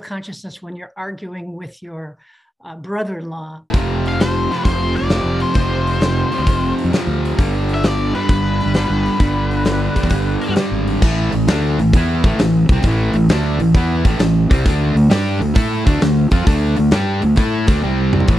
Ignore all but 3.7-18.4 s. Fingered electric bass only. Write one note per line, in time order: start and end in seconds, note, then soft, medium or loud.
3.74 4.46 F1 medium
4.65 4.95 F1 medium
5.01 5.20 F1 medium
5.24 5.43 F1 medium
5.56 6.23 F1 medium
6.39 6.45 D2 medium
6.47 6.72 F1 medium
6.84 6.91 F2 medium
7.07 7.32 D2 medium
7.39 8.11 G1 medium
8.29 8.60 G1 medium
8.66 8.85 G1 medium
8.89 9.08 G1 medium
9.20 9.87 G1 medium
10.04 10.10 E2 medium
10.11 10.36 G1 medium
10.49 10.55 G2 medium
10.71 10.96 G#1 medium
11.02 11.31 A1 medium
11.33 11.47 A1 medium
11.48 11.76 D2 medium
11.78 11.92 A1 medium
11.93 12.22 E2 medium
12.24 12.37 A1 medium
12.38 12.67 A1 medium
12.69 12.83 C2 medium
12.84 13.13 A1 medium
13.14 13.28 A1 medium
13.29 13.58 D2 medium
13.59 13.73 A1 medium
13.74 14.03 E2 medium
14.05 14.19 A1 medium
14.19 14.48 A1 medium
14.51 14.65 C2 medium
14.66 14.94 D2 medium
14.95 15.09 D2 medium
15.10 15.39 G2 medium
15.40 15.55 D2 medium
15.56 15.85 A2 medium
15.87 16.01 D2 loud
16.02 16.31 D2 medium
16.31 16.46 F2 medium
16.47 16.75 D2 medium
16.79 16.92 D2 medium
16.93 17.21 G2 medium
17.23 17.37 D2 medium
17.38 17.66 A2 medium
17.68 17.82 D2 loud
17.84 18.26 C2 medium
18.28 18.39 A1 medium